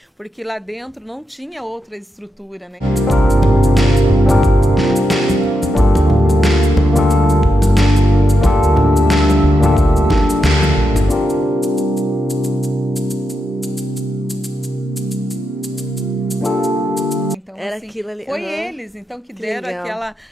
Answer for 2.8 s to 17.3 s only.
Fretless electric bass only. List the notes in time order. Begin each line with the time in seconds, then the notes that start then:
Already playing: C2
3.10 C2
3.29 G1
4.10 G1
5.77 G1
5.96 D2
6.77 D2
7.43 G1
8.43 G1
8.63 D2
9.44 D2
10.43 D2
10.77 A#1
10.96 G1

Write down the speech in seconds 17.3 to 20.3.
Então, Era assim, aquilo ali. foi uhum. eles então que, que deram aquela,